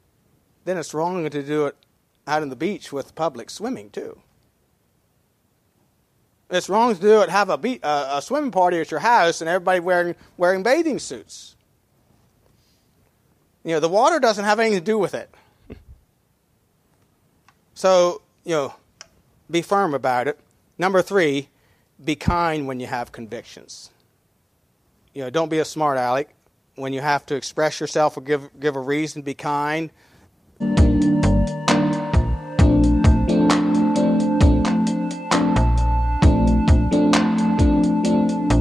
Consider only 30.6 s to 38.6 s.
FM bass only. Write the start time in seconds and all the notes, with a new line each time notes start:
30.77 A#1
31.23 G1
32.13 A#1
32.59 A#1
33.04 A#1
34.41 A#1
35.56 A#1
36.22 A#1
36.68 A#1
38.50 A#1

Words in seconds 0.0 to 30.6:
then it's wrong to do it out on the beach with public swimming too. It's wrong to do it have a, be- uh, a swimming party at your house and everybody wearing wearing bathing suits. You know, the water doesn't have anything to do with it. So, you know, be firm about it. Number three, be kind when you have convictions. You know, don't be a smart aleck when you have to express yourself or give give a reason, be kind.